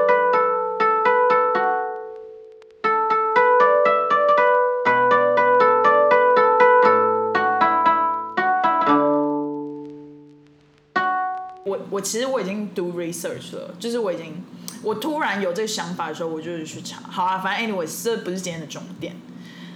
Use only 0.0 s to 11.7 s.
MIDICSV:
0, 0, Header, 1, 2, 480
1, 0, Start_track
1, 0, Tempo, 985222
1, 375, Tempo, 1029160
1, 376, Time_signature, 2, 2, 24, 8
1, 1815, Tempo, 995025
1, 3735, Tempo, 1038062
1, 5501, End_track
2, 0, Start_track
2, 0, Title_t, "Guzheng"
2, 0, Program_c, 0, 107
2, 0, Note_on_c, 0, 54, 62
2, 0, Note_on_c, 0, 66, 79
2, 0, Note_on_c, 0, 69, 92
2, 0, Note_on_c, 0, 74, 93
2, 41, Note_on_c, 0, 71, 80
2, 160, Note_off_c, 0, 69, 0
2, 162, Note_on_c, 0, 69, 77
2, 387, Note_off_c, 0, 69, 0
2, 389, Note_on_c, 0, 69, 84
2, 505, Note_off_c, 0, 71, 0
2, 507, Note_on_c, 0, 71, 76
2, 620, Note_off_c, 0, 69, 0
2, 622, Note_on_c, 0, 69, 84
2, 727, Note_off_c, 0, 66, 0
2, 738, Note_on_c, 0, 66, 65
2, 798, Note_off_c, 0, 74, 0
2, 852, Note_off_c, 0, 54, 0
2, 1339, Note_off_c, 0, 69, 0
2, 1341, Note_on_c, 0, 69, 83
2, 1461, Note_off_c, 0, 69, 0
2, 1461, Note_off_c, 0, 71, 0
2, 1463, Note_on_c, 0, 69, 75
2, 1582, Note_on_c, 0, 71, 91
2, 1694, Note_on_c, 0, 74, 85
2, 1813, Note_on_c, 0, 76, 93
2, 1873, Note_off_c, 0, 66, 0
2, 1932, Note_off_c, 0, 74, 0
2, 1934, Note_on_c, 0, 74, 94
2, 2019, Note_off_c, 0, 74, 0
2, 2021, Note_on_c, 0, 74, 69
2, 2062, Note_off_c, 0, 71, 0
2, 2064, Note_on_c, 0, 71, 81
2, 2295, Note_on_c, 0, 47, 60
2, 2298, Note_off_c, 0, 71, 0
2, 2300, Note_on_c, 0, 71, 92
2, 2417, Note_off_c, 0, 74, 0
2, 2419, Note_on_c, 0, 74, 86
2, 2509, Note_off_c, 0, 69, 0
2, 2543, Note_off_c, 0, 71, 0
2, 2545, Note_on_c, 0, 71, 89
2, 2643, Note_off_c, 0, 76, 0
2, 2656, Note_on_c, 0, 69, 84
2, 2771, Note_off_c, 0, 74, 0
2, 2773, Note_on_c, 0, 74, 94
2, 2899, Note_off_c, 0, 71, 0
2, 2901, Note_on_c, 0, 71, 88
2, 3023, Note_off_c, 0, 69, 0
2, 3025, Note_on_c, 0, 69, 83
2, 3135, Note_off_c, 0, 71, 0
2, 3137, Note_on_c, 0, 71, 96
2, 3243, Note_off_c, 0, 47, 0
2, 3246, Note_on_c, 0, 45, 63
2, 3256, Note_off_c, 0, 69, 0
2, 3258, Note_on_c, 0, 69, 91
2, 3498, Note_on_c, 0, 66, 97
2, 3624, Note_on_c, 0, 64, 85
2, 3664, Note_off_c, 0, 74, 0
2, 3742, Note_off_c, 0, 64, 0
2, 3743, Note_on_c, 0, 64, 86
2, 3981, Note_off_c, 0, 66, 0
2, 3983, Note_on_c, 0, 66, 80
2, 4102, Note_off_c, 0, 64, 0
2, 4104, Note_on_c, 0, 64, 77
2, 4108, Note_off_c, 0, 71, 0
2, 4184, Note_off_c, 0, 64, 0
2, 4186, Note_on_c, 0, 64, 55
2, 4210, Note_off_c, 0, 45, 0
2, 4210, Note_on_c, 0, 50, 60
2, 4221, Note_on_c, 0, 62, 73
2, 4293, Note_off_c, 0, 69, 0
2, 5106, Note_off_c, 0, 66, 0
2, 5177, Note_on_c, 0, 66, 90
2, 5392, Note_off_c, 0, 64, 0
2, 5501, Note_off_c, 0, 50, 0
2, 5501, Note_off_c, 0, 62, 0
2, 5501, Note_off_c, 0, 66, 0
2, 5501, End_track
0, 0, End_of_file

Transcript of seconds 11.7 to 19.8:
我我其实我已经读 research 了，就是我已经 我突然有这个想法的时候，我就是去查。好啊，反正 anyways 这不是今天的重点。